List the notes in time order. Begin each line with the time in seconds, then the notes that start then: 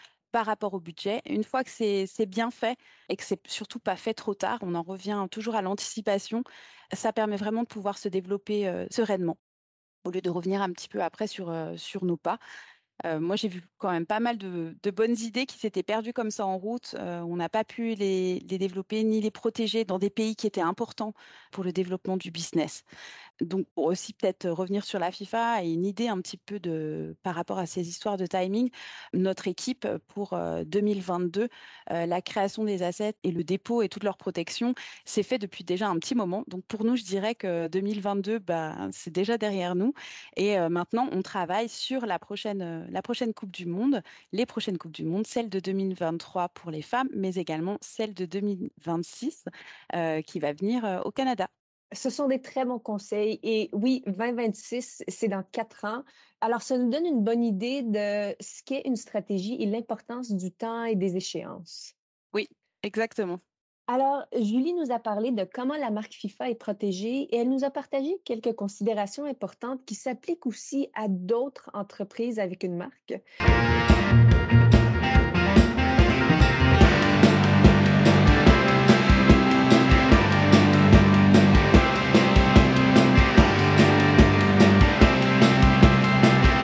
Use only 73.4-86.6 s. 73.44 A#2 A#3 F4 A#4
73.48 kick, floor tom
73.65 A#3 F4 A#4, floor tom
73.87 A#3 F4 A#4, kick, snare, floor tom, tambourine
73.99 G2 G3
74.04 A#3 F4 A#4
74.09 A#2, floor tom
74.28 A#3 F4 A#4, kick, floor tom
74.49 A#2 A#3 F4 A#4
74.53 floor tom
74.62 A#2
74.72 A#2 A#3 F4 A#4, kick, snare, floor tom, tambourine
74.93 A#3 F4 A#4, floor tom
75.03 C3 C4
75.13 A#3 F4 A#4, kick, floor tom
75.35 F3 A#3 F4, floor tom
75.40 A#4
75.46 G2 G3
75.56 A#2 A#3 F4 A#4, kick, snare, floor tom, tambourine
75.77 C3 A#3 C4 F4 A#4, floor tom
75.98 F3 A#3 F4 C5, kick, snare
76.08 C3 C4, snare
76.20 A#3 F4 A#4
76.29 D#3 D#4, high tom
76.40 C3 A#3 C4 F4 A#4, kick, mid tom, tambourine
76.60 A#3 F4 A#4, floor tom
76.71 G3 G4, floor tom
76.81 G2 D3 D4 G4, kick, snare, crash
76.85 G3 A#4
77.02 D4 G4 A#4, ride
77.23 D4 G4 A#4, snare, ride, tambourine
77.43 D4 G4 A#4, ride
77.64 D4 G4 A#4, kick, snare, ride
77.84 D4 G4 A#4, ride
78.02 D4 G4 A#4, snare, ride, tambourine
78.25 G2 D3 G3 D4 G4 A4, kick, ride
78.46 C3 G3 C4 E4 G4 C5, kick, snare, ride
78.67 E4 G4 C5, ride
78.88 E4 G4 C5, snare, ride, tambourine
79.06 E4 G4 C5, kick, ride
79.27 E4 G4 C5, kick, snare, ride
79.45 E4 G4 C5
79.51 ride
79.66 E4 G4 C5
79.70 snare, ride, tambourine
79.87 G3 C4 E4 G4 C5, ride
79.91 C3, kick
80.09 G2 G4 A#4 D5, kick, snare, ride
80.13 D3 G3
80.29 G4 A#4 D5, ride
80.50 G4 A#4 D5, snare, ride, tambourine
80.73 G4 A#4 E5, ride
80.93 G4 A#4 D5, kick, snare, ride
81.13 G4 A#4 D5, ride
81.34 G4 A#4 D5, snare, ride, tambourine
81.53 G2 D3 G3 G4 A#4 D5, kick, ride
81.74 C3 G3 C4 G4 C5 E5, kick, snare, ride
81.95 G4 C5 E5, ride
82.14 G4 C5 E5, snare, ride, tambourine
82.36 G4 E5, kick, ride
82.40 C5
82.53 G4 C5 E5, kick, snare, ride
82.72 G4 C5 E5, ride
82.91 G4 C5 E5
82.96 snare, ride, tambourine
83.14 C4 G4 C5 D5, kick
83.18 C3 G3, ride
83.35 G2 D3 G4 A#4 D5, kick, snare, crash
83.39 G3
83.51 G4 A#4 D5
83.59 ride
83.73 G4 A#4 D5
83.78 snare, ride, tambourine
83.91 G4 A#4 D5
84.00 ride
84.13 G4 A#4 D5
84.18 kick, snare, ride
84.33 G4 A#4 D5
84.40 ride
84.57 G4 A#4 D5, snare, tambourine
84.61 ride
84.74 G4 A#4 D5
84.81 G2 D3 G3, kick, ride
84.99 C3 G3 G4 C5 E5, kick, snare, ride
85.04 C4
85.22 G4 C5 E5, ride
85.42 G4 C5 E5, snare, ride, tambourine
85.62 G4 C5 E5, kick, ride
85.82 G4 C5 E5, kick, snare, ride
86.04 G4 C5 E5 C6, ride
86.23 G4 C5 E5 A5, snare, ride, tambourine
86.42 C3 G3 C4 G4 C5 E5 G5, kick, ride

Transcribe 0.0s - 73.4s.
par rapport au budget. Une fois que c'est bien fait et que c'est surtout pas fait trop tard, on en revient toujours à l'anticipation. Ça permet vraiment de pouvoir se développer euh, sereinement au lieu de revenir un petit peu après sur, euh, sur nos pas. Euh, moi, j'ai vu quand même pas mal de, bonnes idées qui s'étaient perdues comme ça en route. on n'a pas pu les, les, développer ni les protéger dans des pays qui étaient importants pour le développement du business. Donc, aussi peut-être revenir sur la FIFA et une idée un petit peu de par rapport à ces histoires de timing, notre équipe pour 2022, euh, euh, la création des assets et le dépôt et toute leur protection, c'est fait depuis déjà un petit moment. Donc, pour nous, je dirais que 2022, bah, c'est déjà derrière nous. Et euh, maintenant, on travaille sur la prochaine, la prochaine Coupe du Monde, les prochaines Coupes du Monde, celle de 2023 pour les femmes, mais également celle de 2026 qui va venir au Canada. Ce sont des très bons conseils. Et oui, 2026, c'est dans quatre ans. Alors, ça nous donne une bonne idée de ce qu'est une stratégie et l'importance du temps et des échéances. Oui, exactement. Alors, Julie nous a parlé de comment la marque FIFA est protégée et elle nous a partagé quelques considérations importantes qui s'appliquent aussi à d'autres entreprises avec une marque.